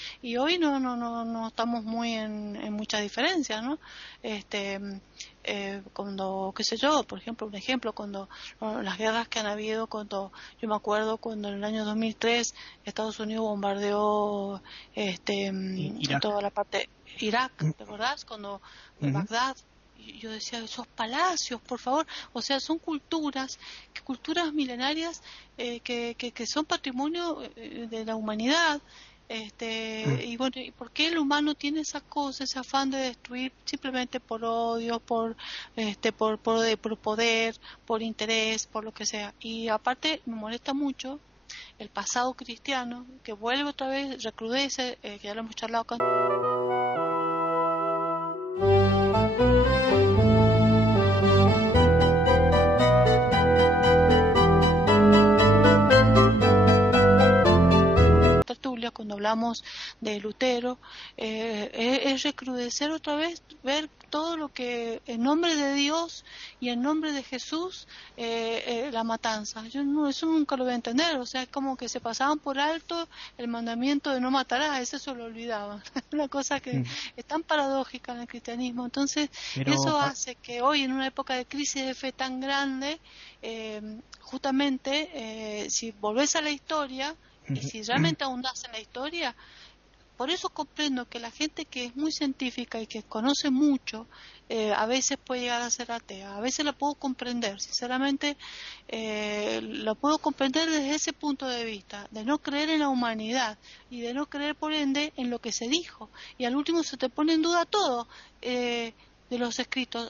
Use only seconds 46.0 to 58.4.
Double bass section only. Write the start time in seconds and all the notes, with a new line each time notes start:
48.61 G1
49.14 A1
49.40 B1
49.66 C2
49.92 G1
50.18 A1
50.97 G1
51.23 G1
51.49 A1
51.75 E1
52.28 E1
52.80 B1
53.32 E1
53.84 E1
54.36 E1
54.87 G#1
55.39 G#1
55.90 A1
56.42 G1
56.93 G1
57.46 F1
57.97 E1